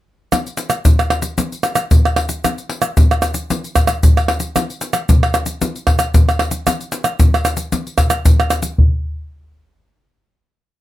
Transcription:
0.32 pandeiro, tamborim, shaker, surdo
0.47 pandeiro, shaker
0.57 pandeiro, shaker
0.70 pandeiro, tamborim, shaker
0.85 pandeiro, shaker, surdo
0.99 pandeiro, tamborim, shaker
1.10 pandeiro, tamborim
1.22 pandeiro, shaker
1.38 pandeiro, shaker, surdo
1.52 pandeiro, shaker
1.63 pandeiro, tamborim, shaker
1.75 pandeiro, tamborim, shaker
1.91 pandeiro, shaker, surdo
2.05 pandeiro, tamborim, shaker
2.16 pandeiro, tamborim
2.29 pandeiro, shaker
2.44 pandeiro, tamborim, shaker, surdo
2.58 pandeiro, shaker
2.69 pandeiro
2.82 pandeiro, tamborim, shaker
2.97 pandeiro, shaker, surdo
3.11 pandeiro, tamborim, shaker
3.22 pandeiro, tamborim, shaker
3.34 pandeiro, shaker
3.50 pandeiro, shaker, surdo
3.64 pandeiro, shaker
3.75 pandeiro, tamborim, shaker, surdo
3.87 pandeiro, tamborim, shaker
4.03 pandeiro, shaker, surdo
4.17 pandeiro, tamborim, shaker
4.28 pandeiro, tamborim
4.40 pandeiro, shaker
4.56 pandeiro, tamborim, shaker, surdo
4.70 pandeiro, shaker
4.81 pandeiro, shaker
4.93 pandeiro, tamborim, shaker
5.09 pandeiro, shaker, surdo
5.23 pandeiro, tamborim, shaker
5.34 pandeiro, tamborim, shaker
5.46 pandeiro, shaker
5.61 pandeiro, shaker, surdo
5.76 pandeiro, shaker
5.87 pandeiro, tamborim, surdo
5.99 pandeiro, tamborim, shaker
6.14 pandeiro, shaker, surdo
6.29 pandeiro, tamborim, shaker
6.39 pandeiro, tamborim
6.51 pandeiro, shaker
6.67 pandeiro, tamborim, shaker, surdo
6.81 pandeiro, shaker
6.92 pandeiro, shaker
7.04 pandeiro, tamborim, shaker
7.20 pandeiro, shaker, surdo
7.34 pandeiro, tamborim, shaker
7.45 pandeiro, tamborim, shaker
7.57 pandeiro, shaker
7.72 pandeiro, shaker, surdo
7.87 pandeiro, shaker
7.98 pandeiro, tamborim, shaker, surdo
8.10 pandeiro, tamborim, shaker
8.25 pandeiro, shaker, surdo
8.40 pandeiro, tamborim, shaker
8.50 pandeiro, tamborim, shaker
8.62 pandeiro, shaker
8.78 surdo

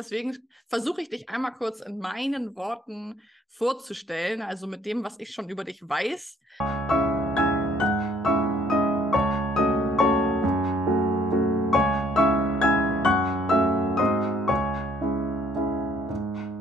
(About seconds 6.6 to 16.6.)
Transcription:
Already playing: C#2 C#5 G#5 C#6
6.89 G#3 C#4 E4 E5 C#6 E6
7.37 G#3 C#4 E4 G#5 E6 G#6
7.80 G#2 F#5 F#6
8.25 G#3 C#4 E4 E5 C#6 E6
8.70 G#3 C#4 E4 D#5 D#6
9.13 C#2 C#5 A5 C#6
9.56 A3 C#4 F#4 D#5 D#6
9.99 A3 C#4 F#4 C#5 A5 C#6
10.44 F#2
10.87 A3 C#4 F#4
11.32 A3 C#4 F#4
11.73 C#2 C#5 G#5 C#6
12.16 G#3 C#4 E4 E5 C#6 E6
12.62 G#3 C#4 E4 G#5 E6 G#6
13.05 F#2 F#5 C#6 F#6
13.49 A3 C#4 F#4 E5 E6
13.97 G#2 G#3 C4 F#4 D#5 C6 D#6
14.48 C#2 C#5 G#5 C#6
15.01 G#3 C#4 E4
15.56 G#3 C#4 E4
16.09 G#2

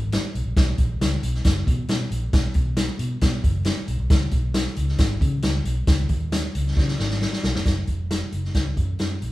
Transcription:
Already playing: G#1
0.12 snare, closed hi-hat
0.35 B1, closed hi-hat
0.46 A#1
0.56 B1, kick, snare, closed hi-hat
0.78 A#1, kick, closed hi-hat
1.01 C#2, snare, closed hi-hat
1.22 B1, closed hi-hat
1.34 snare
1.44 F#1, kick, snare, closed hi-hat
1.67 B2, kick, closed hi-hat
1.88 B2, snare, closed hi-hat
2.11 A#1, closed hi-hat
2.33 B1, kick, snare, closed hi-hat
2.54 B1, kick, closed hi-hat
2.77 snare, closed hi-hat
2.99 B2, closed hi-hat
3.21 B2, kick, snare, closed hi-hat
3.44 F#1, kick, closed hi-hat
3.65 snare, closed hi-hat
3.88 B1, closed hi-hat
4.00 B1
4.10 C#2, kick, snare, closed hi-hat
4.31 B1, kick, closed hi-hat
4.54 snare, closed hi-hat
4.76 C#2, closed hi-hat
4.88 snare
4.98 G#1, kick, snare, closed hi-hat
5.21 C#3, kick, closed hi-hat
5.42 C#2, snare, closed hi-hat
5.65 B1, closed hi-hat
5.87 C#2, kick, snare, closed hi-hat
6.09 D#2, kick, closed hi-hat
6.32 snare, closed hi-hat
6.55 C#2, closed hi-hat
6.67 snare
6.77 C#3, kick, snare
6.88 snare
6.99 G#1, snare
7.10 snare
7.21 snare
7.33 snare
7.43 B1, snare
7.55 F1, snare
7.66 F#1, kick, snare, closed hi-hat
7.87 F1, kick, closed hi-hat
8.11 snare, closed hi-hat
8.32 F#1, closed hi-hat
8.44 snare
8.54 C#2, kick, snare, closed hi-hat
8.77 F#2, kick, closed hi-hat
8.99 F#2, snare, closed hi-hat
9.22 A#1, closed hi-hat

